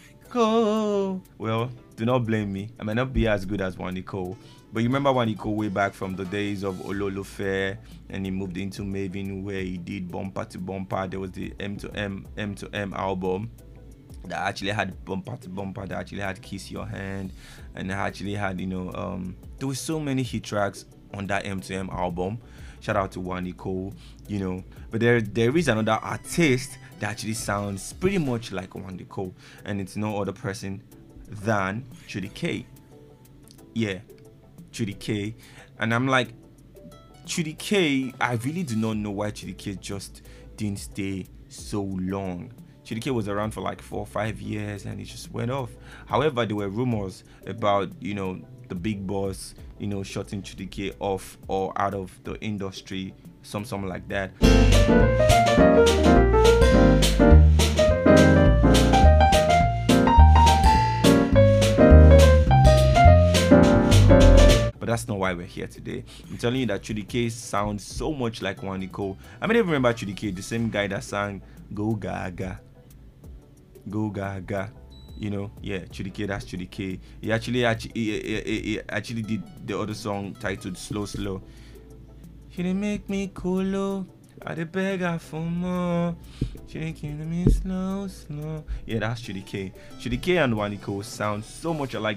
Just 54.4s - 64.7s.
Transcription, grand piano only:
X:1
M:4/4
L:1/16
Q:"Swing" 1/4=209
K:Eblyd
V:1 name="Grand piano"
z4 d2 _c2 =c2 e2 f2 d2 | e2 B2 (3G2 E2 F2 G2 A2 B2 c2- | c8 z6 e2 | c2 e2 c2 d6 z2 g2 |
e2 g2 e2 f6 z2 b2 | g2 b2 g2 a6 z4 | _d6 e4 d2 c2 z2 | g2 e4 f2 e4 c3 z |
z6 _d4 [d=d]4 z2 |]
V:2 name="Grand piano" clef=bass
[F,A,B,C]2 z4 [F,A,B,D]2 z8 | [F,G,B,_D]2 z4 [F,G,B,C]2 z8 | [E,G,B,C]2 z4 [E,G,B,D]2 z8 | z2 [E,G,_A,C]6 z2 [D,F,A,C]6 |
z12 [F,G,B,C]2 z2 | z12 [F,G,B,_D]2 z2 | z6 [E,G,B,C]6 z4 | z12 z2 [B,,F,G,CD]2- |
[B,,F,G,CD]4 z2 [F,G,CD]6 z4 |]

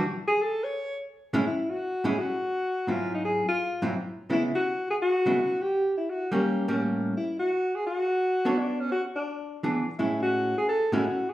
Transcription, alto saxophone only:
X:1
M:4/4
L:1/8
Q:"Swing" 1/4=169
K:Amix
V:1 name="Alto saxophone"
z ^G A c2 z3 | [K:A] E F2 G F4 | =F ^D G F3 z2 | E F2 G F3 =G- |
=G E F G3 z2 | E F2 G F4 | D C F D3 z2 | E F2 G A F2 G |]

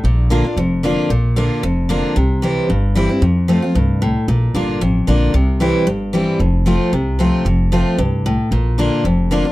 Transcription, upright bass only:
X:1
M:4/4
L:1/8
Q:"Swing" 1/4=227
K:F
V:1 name="Upright bass" clef=bass
B,,,4 F,,,4 | B,,,4 F,,,4 | C,,4 G,,,4 | F,,4 C,,4 |
B,,,2 G,,,2 A,,,2 B,,,2 | C,,4 G,,,4 | F,,,4 C,,4 | F,,,4 C,,4 |
B,,,4 F,,,4 |]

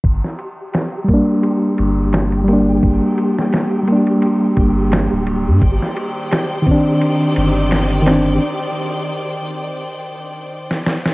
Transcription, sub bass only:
X:1
M:4/4
L:1/16
Q:"Swing 16ths" 1/4=86
K:Gm
V:1 name="Sub bass" clef=bass
G,,, z8 z G,,,6 | G,,, z8 z G,,,3 D,,,2 G,, | G,,, z8 z G,,,6 | z16 |]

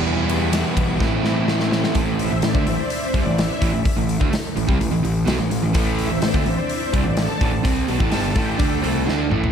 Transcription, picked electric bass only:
X:1
M:4/4
L:1/16
Q:1/4=126
K:Am
V:1 name="Picked electric bass" clef=bass
E,,6 B,,,2 A,,,2 A,,,6 | A,,,3 A,,, A,,, D,, A,,, z3 C,, A,,,2 z A,,, A,,, | z A,,,2 D,, z2 A,,, C,, A,,, A,,, A,,,2 B,,, A,,, A,,, A,,, | A,,,3 A,,, A,,, D,, A,,, z3 C,, A,,,2 z A,,, A,,, |
C,,2 B,,, A,,, G,,,2 A,,,2 D,,2 C,,2 D,,2 A,,,2 |]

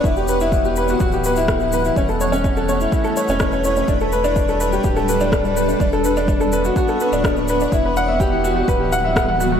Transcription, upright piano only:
X:1
M:4/4
L:1/16
Q:1/4=125
K:Edor
V:1 name="Upright piano"
E G B E E G B F F G B E z E B E | C A c C C A c E E A c C C C c C | D A B D D A B G G A B D D D B D | D A B D D A B F F A B D D D B D |
E B f e G E F F B G f e f f F F |]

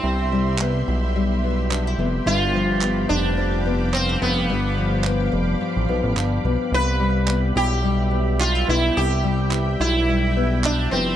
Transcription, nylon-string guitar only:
X:1
M:4/4
L:1/16
Q:"Swing 16ths" 1/4=108
K:C
V:1 name="Nylon-string guitar"
[G,E]2 G,2 B,2 E2 G,2 B,2 D E B,2 | G,,2 F,2 B,2 D2 F,2 B,2 C D B,2 | G,,2 F,2 B,2 D2 F,2 B,2 D2 B,2 | z2 G,2 B,2 E2 G,2 B,2 D E B,2- |
B,2 G,2 B,2 E2 G,2 B,2 E2 B,2 |]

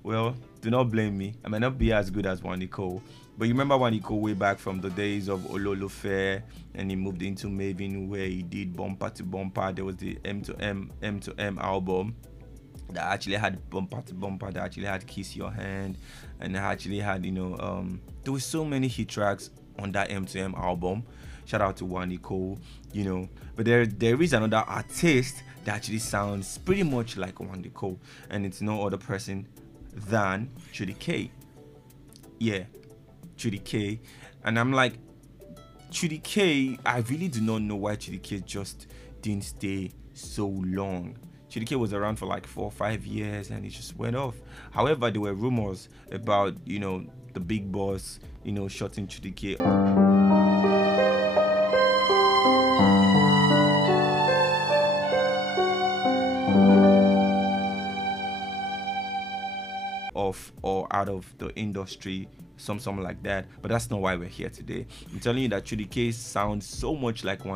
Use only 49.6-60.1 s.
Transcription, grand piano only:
X:1
M:3/4
L:1/8
Q:1/4=49
K:G
V:1 name="Grand piano"
(3G,, G, _E (3G c _e (3c G C | (3G,, D, D (3F c d (3c F C | [G,,G,B,DGd]6 |]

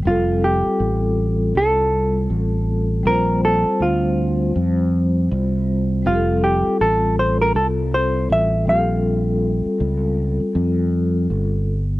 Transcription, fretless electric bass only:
X:1
M:4/4
L:1/16
Q:"Swing 16ths" 1/4=80
K:F
V:1 name="Fretless electric bass" clef=bass
F,,,3 z A,,,4 C,,4 A,,,4 | B,,,3 z D,,4 F,,4 C,,4 | F,,,3 z A,,,4 C,,4 A,,,2 B,,,2- | B,,,3 z _D,,3 z F,,4 G,,,4 |]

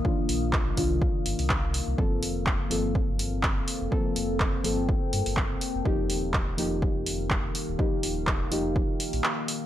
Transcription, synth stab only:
X:1
M:4/4
L:1/8
Q:"Swing 16ths" 1/4=124
K:Fmix
V:1 name="Synth stab"
[E,B,DF]3 [E,B,DF]4- [E,B,DF] | [F,B,CA]3 [F,B,CA]4- [F,B,CA] | [F,B,CA]3 [F,B,CA]4 z | [F,B,EG]3 [F,B,EG]4- [F,B,EG] |
[F,B,EG]3 [F,B,EG]4- [F,B,EG] |]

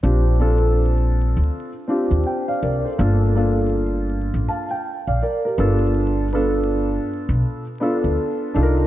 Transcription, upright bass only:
X:1
M:4/4
L:1/16
Q:"Swing 16ths" 1/4=81
K:Gm
V:1 name="Upright bass" clef=bass
B,,,6- B,,, D,, z3 E,, z2 C,, z | G,,,6- G,,, A,,, z3 B,,, z2 G,,,2- | G,,,6- G,,, =B,,, z3 D,, z2 C,,2 |]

